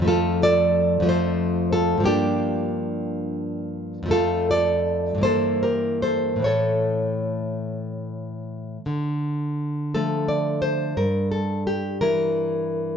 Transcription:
\new Staff \with { instrumentName = "Nylon-string guitar" } { \time 6/8 \key d \minor \tempo 4. = 57 << { <f' a'>8 <a' d''>4 <a' c''>4 <f' a'>8 | <d' g'>2. | <f' a'>8 <a' d''>4 <a' c''>8 <g' bes'>8 <a' c''>8 | <a' cis''>2~ <a' cis''>8 r8 |
r4. a'8 d''8 c''8 | bes'8 a'8 g'8 bes'4. | } \\ { <f, f a>4. <f, f a>4. | <g, f bes>2. | <f, f a>4. <g, e bes>4. | <a, e a>2. |
d4. <f a>4. | g,4. <e e'>4. | } >> }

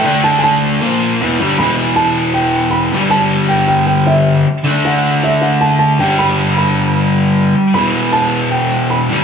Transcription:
<<
  \new Staff \with { instrumentName = "Felt piano" } { \time 4/4 \key e \minor \tempo 4 = 156 g''8 a''8 <gis'' a''>2 r4 | b''4 a''4 g''4 b''4 | a''4 g''8 g''8 g''8 e''4 r8 | r8 fis''4 e''8 fis''8 a''8 a''8 g''8 |
b''4 b''4 r2 | b''4 a''4 g''4 b''4 | }
  \new Staff \with { instrumentName = "Overdriven electric guitar" } { \clef bass \time 4/4 \key e \minor <d a d'>2 <ais, eis ais>4 <e, b, e>8 <g, d g>8 | <e, b, e>2.~ <e, b, e>8 <g, d g>8~ | <g, d g>2.~ <g, d g>8 r8 | <d a d'>2.~ <d a d'>8 <g, d g>8~ |
<g, d g>2.~ <g, d g>8 r8 | <e, b, e>2.~ <e, b, e>8 <g, d g>8 | }
>>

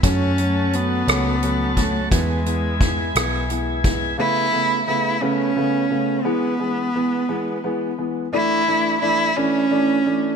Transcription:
<<
  \new Staff \with { instrumentName = "Tonewheel organ" } { \time 6/8 \key a \major \tempo 4. = 58 <fis' a' cis'' a''>2. | <e' gis' b' gis''>2. | r2. | r2. |
r2. | }
  \new Staff \with { instrumentName = "Cello" } { \time 6/8 \key a \major cis'4 b4. a8 | gis2 r4 | e'4 e'8 cis'4. | b2~ b8 r8 |
e'4 e'8 cis'4. | }
  \new Staff \with { instrumentName = "Grand piano" } { \time 6/8 \key a \major <fis a cis'>8 <fis a cis'>8 <fis a cis'>8 <fis a cis'>8 <fis a cis'>8 <fis a cis'>8 | <e gis b>8 <e gis b>8 <e gis b>8 <e gis b>8 <e gis b>8 <e gis b>8 | <cis a b>8 <cis a b>8 <cis a b>8 <cis a b>8 <cis a b>8 <cis a b>8 | <e gis b>8 <e gis b>8 <e gis b>8 <e gis b>8 <e gis b>8 <e gis b>8 |
<e a d'>8 <e a d'>8 <e a d'>8 <e a d'>8 <e a d'>8 <e a d'>8 | }
  \new Staff \with { instrumentName = "Fingered electric bass" } { \clef bass \time 6/8 \key a \major fis,4. cis,4. | e,4. b,,4. | r2. | r2. |
r2. | }
  \new DrumStaff \with { instrumentName = "Drums" } \drummode { \time 6/8 <hh bd>8 hh8 hh8 <hh ss>8 hh8 <hh bd>8 | <hh bd>8 hh8 <hh bd>8 <hh ss>8 hh8 <hh bd>8 | r4. r4. | r4. r4. |
r4. r4. | }
>>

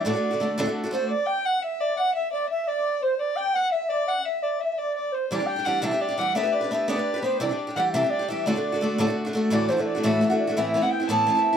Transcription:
<<
  \new Staff \with { instrumentName = "Fiddle" } { \time 6/8 \key d \mixolydian \tempo 4. = 114 d''2 r8 c''8 | d''8 g''8 fis''8 e''8 d''8 fis''8 | e''8 d''8 e''8 d''4 c''8 | d''8 g''8 fis''8 e''8 d''8 fis''8 |
e''8 d''8 e''8 d''8 d''8 c''8 | d''8 g''8 fis''8 e''8 d''8 fis''8 | e''8 d''8 e''8 d''4 c''8 | d''8 r8 fis''8 e''8 d''8 e''8 |
d''2 r4 | d''8 c''8 d''8 e''4. | e''8. fis''16 g''8 a''4 e''8 | }
  \new Staff \with { instrumentName = "Flute" } { \time 6/8 \key d \mixolydian d''2 r8 c''8 | d''8 g''8 fis''8 e''8 d''8 fis''8 | e''8 d''8 e''8 d''4 c''8 | d''8 g''8 fis''8 e''8 d''8 fis''8 |
e''8 d''8 e''8 d''4 c''8 | d''8 g''16. g''32 fis''8 e''8 d''8 fis''8 | e''8 d''8 e''8 d''4 c''8 | d''8 r8 fis''8 e''8 d''8 e''8 |
d''2 r4 | d''8 c''16. e''32 d''8 e''8. fis''16 d''8 | e''8. fis''16 g''8 a''4. | }
  \new Staff \with { instrumentName = "Steel-string acoustic guitar" } { \time 6/8 \key d \mixolydian <d, a, d a d' fis'>16 <d a d' fis'>8 <d a d' fis'>16 <d a d' fis'>8 <d, a, d a d' fis'>16 <d a d' fis'>8 <d a d' fis'>16 <d a d' fis'>8 | r2. | r2. | r2. |
r2. | <c e g d' g'>16 <g d' g'>8 <g d' g'>16 <e g d' g'>8 <c e g d' g'>16 <g d' g'>8 <g d' g'>16 <e g d' g'>8 | <b d' g' b'>16 <d' g' b'>8 <d' g' b'>16 <b d' g' b'>8 <b d' g' b'>16 <d' g' b'>8 <d' g' b'>16 <b d' g' b'>8 | <c e g d' g'>16 <g d' g'>8 <g d' g'>16 <e g d' g'>8 <c e g d' g'>16 <g d' g'>8 <g d' g'>16 <e g d' g'>8 |
<d, a, d a d' fis'>16 <d a d' fis'>8 <d a d' fis'>16 <d a d' fis'>8 <d, a, d a d' fis'>16 <d a d' fis'>8 <d a d' fis'>16 <d a d' fis'>8 | <d, a, e a d' fis'>8 <e a d' fis'>16 <e a d' fis'>8 <e a d' fis'>16 <d, a, e a d' fis'>8 <e a d' fis'>16 <e a d' fis'>8 <e a d' fis'>16 | <a, e b c' e'>8 <e b c' e'>16 <b c' e'>8 <b c' e'>16 <a, e b c' e'>8 <e b c' e'>16 <b c' e'>8 e'16 | }
>>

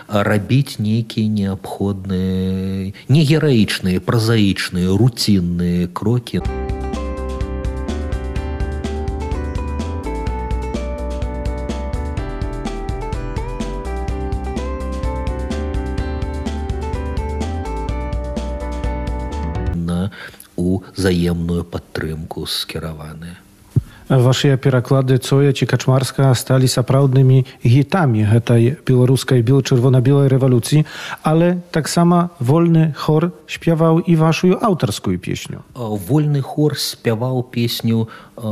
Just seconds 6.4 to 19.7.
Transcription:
<<
  \new Staff \with { instrumentName = "Clean electric guitar" } { \time 4/4 \key c \lydian \tempo 4 = 126 g'8. g'16 c''2~ c''8 r8 | r4 g'8. a'16 b'8 b'4 a'8 | a'8. a'16 d''2~ d''8 r8 | r4 g'8. a'16 b'8 b'4 g'8 |
g'8. g'16 c''2~ c''8 r8 | r4 g'8. a'16 b'8 a'8 g'8 a'8 | d''2. r4 | }
  \new Staff \with { instrumentName = "Grand piano" } { \time 4/4 \key c \lydian <c' d' g'>8 <c' d' g'>8 <c' d' g'>8 <c' d' g'>8 <c' d' g'>8 <c' d' g'>8 <c' d' fis'>8 <c' d' g'>8 | <c' d' g'>8 <c' d' g'>8 <c' d' g'>8 <c' d' g'>8 <c' d' fis'>8 <c' d' g'>8 <c' d' g'>8 <c' d' e'>8 | <b d' a'>8 <b d' a'>8 <b d' a'>8 <b d' a'>8 <b d' a'>8 <b d' a'>8 <b d' a'>8 <b d' a'>8 | <d' e' g'>8 <d' e' a'>8 <d' e'>8 <d' e' g'>8 <d' e' g'>8 <d' e' g'>8 <d' e' g'>8 <d' e' g'>8 |
<c' d' g'>8 <c' d' g'>8 <c' d' g'>8 <c' d' g'>8 <c' d' a'>8 <c' d' fis'>8 <c' d' g'>8 <c' d' g'>8 | <c' d' g'>8 <c' d' a'>8 <c' d' a'>8 <c' d' fis'>8 <c' d' g'>8 <c' d' g'>8 <c' d' g'>8 <c' d' g'>8 | <b d' a'>8 <b d' a'>8 <b d' a'>8 <b d' a'>8 <b d' a'>8 <b d' a'>8 <b d' a'>8 <b d' fis'>8 | }
  \new Staff \with { instrumentName = "Grand piano" } { \clef bass \time 4/4 \key c \lydian g,4. r2 r8 | a,4. r2 r8 | r1 | b,4. r2 r8 |
g,4. r2 r8 | a,4. r2 r8 | r4. b''8 a''4 a''8 fis''8 | }
  \new Staff \with { instrumentName = "Tonewheel organ" } { \time 4/4 \key c \lydian << { <g g'>1~ | <g g'>1 | <fis fis'>1 | <e e'>1 |
g'1~ | g'1 | <fis fis'>1 | } \\ { d'1 | c'1 | b1~ | b1 |
d'1 | c'1 | b1 | } >> }
  \new Staff \with { instrumentName = "Tonewheel organ" } { \clef bass \time 4/4 \key c \lydian << { r1 | a1 | a1 | g1~ |
g1 | a1 | a1 | } \\ { <c d>1 | d1~ | d1~ | d1 |
c1 | r1 | d1 | } >> }
  \new Staff \with { instrumentName = "Analog synth bass" } { \clef bass \time 4/4 \key c \lydian c,8 c,8 c,8 c,8 c,8 c,8 d,8 c,8 | d,8 d,8 d,8 d,8 d,8 d,8 e,8 a,,8 | b,,8 b,,8 b,,8 b,,8 b,,8 b,,8 c,8 d,8 | e,,8 e,,8 e,,8 e,,8 e,,8 e,,8 fis,,8 b,,8 |
c,8 c,8 c,8 c,8 c,8 c,8 d,8 c,8 | d,8 d,8 d,8 d,8 d,8 d,8 e,8 a,,8 | b,,8 b,,8 b,,8 b,,8 b,,8 b,,8 d,8 b,,8 | }
  \new DrumStaff \with { instrumentName = "Drums" } \drummode { \time 4/4 <hh bd>8 <hh bd>16 hh16 sn16 hh16 hh16 <hh sn>16 <hh bd>8 <hh bd>16 hh16 sn16 hh16 <hh bd>16 hh16 | <hh bd>8 <hh bd>16 hh16 sn16 hh16 <hh bd>16 <hh sn>16 <hh bd>16 hh16 <hh bd>16 hh16 sn8 hh16 hh16 | <hh bd>16 hh16 <hh bd>16 hh16 sn8 hh16 <hh sn>16 <hh bd>16 hh16 <hh bd>16 hh16 sn8 <hh bd>16 hh16 | <hh bd>16 hh16 <hh bd>16 hh16 sn16 hh16 <hh bd>16 hh16 <hh bd>8 <hh bd>16 hh16 sn16 hh16 hh16 hh16 |
<hh bd>16 hh16 <hh bd>16 hh16 sn8 hh16 <hh sn>16 <hh bd>16 hh16 <hh bd>16 hh16 sn8 <hh bd>16 hh16 | <hh bd>8 <hh bd>16 hh16 sn16 hh16 <hh bd>16 <hh sn>16 <hh bd>16 hh16 <hh bd>16 hh16 sn16 hh16 hh16 hh16 | <hh bd>16 hh16 <hh bd>16 hh16 sn16 hh16 hh16 <hh sn>16 <hh bd>8 <hh bd>16 hh16 sn16 tommh16 toml16 tomfh16 | }
>>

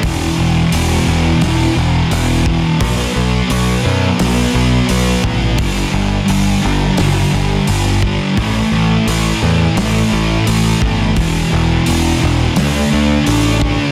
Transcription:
<<
  \new Staff \with { instrumentName = "Distorted electric guitar" } { \clef bass \time 4/4 \key e \dorian \tempo 4 = 86 <e, b, e>8 <b, e>8 <e, b, e>8 <b, e>8 <e, b, e>8 <b, e>8 <e, b, e>8 <b, e>8 | <b, fis b>8 <fis b>8 <b, fis b>8 <fis b>8 <b, fis b>8 <fis b>8 <b, fis b>8 <fis b>8 | <g, d g>8 <d g>8 <g, d g>8 <d g>8 <g, d g>8 <d g>8 <g, d g>8 <d g>8 | <a, e a>8 <e a>8 <a, e a>8 <e a>8 <a, e a>8 <e a>8 <a, e a>8 <e a>8 |
<e, b, e>8 <b, e>8 <e, b, e>8 <b, e>8 <d a d'>8 <a d'>8 <d a d'>8 <a d'>8 | }
  \new Staff \with { instrumentName = "Picked electric bass" } { \clef bass \time 4/4 \key e \dorian e,,8 e,,8 e,,8 e,,8 e,,8 e,,8 e,,4 | b,,8 b,,8 b,,8 fis,8 b,,8 b,,8 b,,8 a,,8 | g,,8 g,,8 g,,8 g,,8 g,,8 g,,8 g,,4 | a,,8 a,,8 a,,8 e,8 a,,8 a,,8 a,,8 g,,8 |
e,,8 e,,8 e,,8 e,,8 d,8 d,8 a,,4 | }
  \new DrumStaff \with { instrumentName = "Drums" } \drummode { \time 4/4 <hho bd>4 hho4 <hho sn>4 hho8 bd8 | <hho bd>4 hho4 <hho sn>4 hho8 bd8 | <hho bd>4 hho4 <hho sn>4 hho16 sn16 bd8 | <hho bd>4 hho4 <hho sn>4 hho8 bd8 |
<hho bd>4 hho4 <hho sn>4 hho8 bd8 | }
>>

